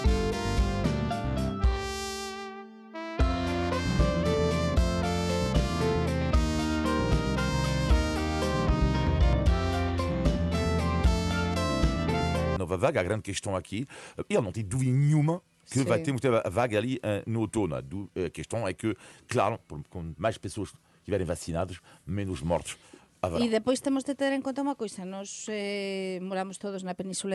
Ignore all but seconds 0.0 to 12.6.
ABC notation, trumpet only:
X:1
M:6/8
L:1/8
Q:3/8=76
K:F
V:1 name="Trumpet"
F F2 D2 z | G4 z E | F2 c2 d2 | c A2 F2 C |
_E2 B2 c2 | B G2 _E2 F | G2 z2 e G | A2 e2 f G |]